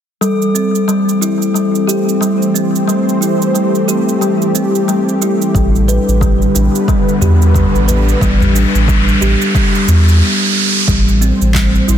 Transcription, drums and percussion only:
0.22 cabasa
0.42 cabasa
0.56 cabasa
0.75 cabasa
0.89 cabasa
1.09 cabasa
1.22 cabasa
1.42 cabasa
1.56 cabasa
1.75 cabasa
1.89 cabasa
2.09 cabasa
2.22 cabasa
2.42 cabasa
2.56 cabasa
2.76 cabasa
2.89 cabasa
3.09 cabasa
3.22 cabasa
3.42 cabasa
3.55 cabasa
3.75 cabasa
3.89 cabasa
4.09 cabasa
4.22 cabasa
4.42 cabasa
4.55 cabasa
4.75 cabasa
4.89 cabasa
5.09 cabasa
5.22 cabasa
5.42 cabasa
5.55 kick, cabasa
5.75 cabasa
5.89 cabasa
6.09 cabasa
6.21 kick, cabasa
6.42 cabasa
6.56 cabasa
6.75 cabasa
6.88 kick, cabasa
7.09 cabasa
7.21 udu, cabasa
7.42 cabasa
7.55 kick, cabasa
7.75 cabasa
7.88 udu, cabasa
8.09 cabasa
8.21 kick, cabasa
8.41 udu, cabasa
8.56 cabasa
8.75 cabasa
8.88 kick, cabasa
9.09 cabasa
9.22 cabasa
9.42 cabasa
9.55 kick, cabasa
9.75 cabasa
9.87 udu, cabasa
10.09 cabasa
10.88 kick, cabasa
11.08 cabasa
11.22 cabasa
11.42 cabasa
11.54 kick, clap, cabasa
11.75 cabasa
11.89 cabasa

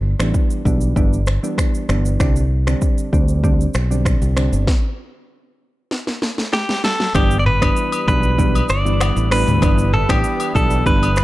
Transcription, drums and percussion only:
0.20 finger snap, cross-stick, shaker
0.34 kick, shaker
0.50 shaker
0.65 kick, shaker
0.81 shaker
0.96 kick, shaker
1.13 shaker
1.26 finger snap, cross-stick, shaker
1.44 shaker
1.58 finger snap, kick, cross-stick, shaker
1.74 shaker
1.89 finger snap, cross-stick, shaker
2.06 shaker
2.20 finger snap, kick, cross-stick, shaker
2.36 shaker
2.67 finger snap, cross-stick, shaker
2.82 kick, shaker
2.98 shaker
3.13 kick, shaker
3.28 shaker
3.44 kick, shaker
3.61 shaker
3.74 finger snap, cross-stick, shaker
3.92 shaker
4.05 finger snap, kick, cross-stick, shaker
4.22 shaker
4.37 finger snap, cross-stick, shaker
4.53 shaker
4.67 kick, snare
5.91 snare
6.07 snare
6.22 snare
6.38 snare
6.53 snare
6.69 snare
6.84 snare
7.00 snare
7.15 finger snap, kick, cross-stick, high agogo, shaker
7.31 shaker
7.46 mid tom
7.62 finger snap, kick, cross-stick, high agogo, shaker
7.77 shaker
7.92 high agogo, shaker
8.08 kick, shaker
8.23 shaker
8.38 kick, shaker
8.55 high agogo, shaker
8.69 finger snap, cross-stick, shaker
8.86 shaker
9.00 finger snap, cross-stick, high agogo, low woodblock, shaker
9.17 shaker
9.31 finger snap, cross-stick, open hi-hat
9.47 mid tom, shaker
9.62 finger snap, kick, cross-stick, high agogo, shaker
9.78 shaker
9.93 mid tom
10.09 finger snap, kick, cross-stick, high agogo, shaker
10.24 shaker
10.40 high agogo, shaker
10.55 kick, shaker
10.71 shaker
10.86 kick, shaker
11.03 high agogo, shaker
11.16 finger snap, cross-stick, shaker

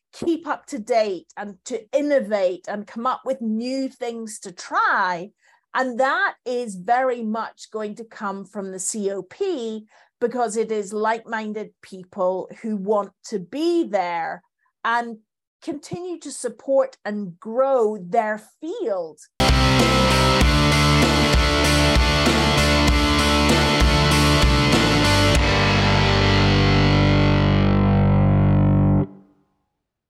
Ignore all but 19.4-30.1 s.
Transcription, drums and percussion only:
19.48 kick, open hi-hat
19.79 snare, open hi-hat
20.10 open hi-hat
20.41 kick, open hi-hat
20.72 open hi-hat
21.02 snare, open hi-hat
21.33 kick, open hi-hat
21.64 open hi-hat
21.95 kick, open hi-hat
22.26 snare, open hi-hat
22.58 open hi-hat
22.88 kick, open hi-hat
23.19 open hi-hat
23.49 snare, open hi-hat
23.80 kick, open hi-hat
24.11 open hi-hat
24.42 kick, open hi-hat
24.72 snare, open hi-hat
25.05 open hi-hat
25.35 kick, crash

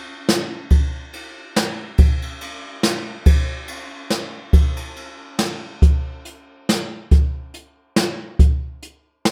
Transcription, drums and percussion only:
0.29 snare, ride
0.70 kick, ride
1.13 ride
1.56 snare, ride
1.98 kick, ride
2.22 ride
2.41 ride
2.83 snare, ride
3.26 kick, ride
3.68 ride
4.10 snare, ride
4.53 kick, ride
4.77 ride
4.96 ride
5.39 snare, ride
5.82 kick, closed hi-hat
6.25 closed hi-hat
6.69 snare, closed hi-hat
7.11 kick, closed hi-hat
7.54 closed hi-hat
7.96 snare, closed hi-hat
8.39 kick, closed hi-hat
8.82 closed hi-hat
9.25 snare, closed hi-hat

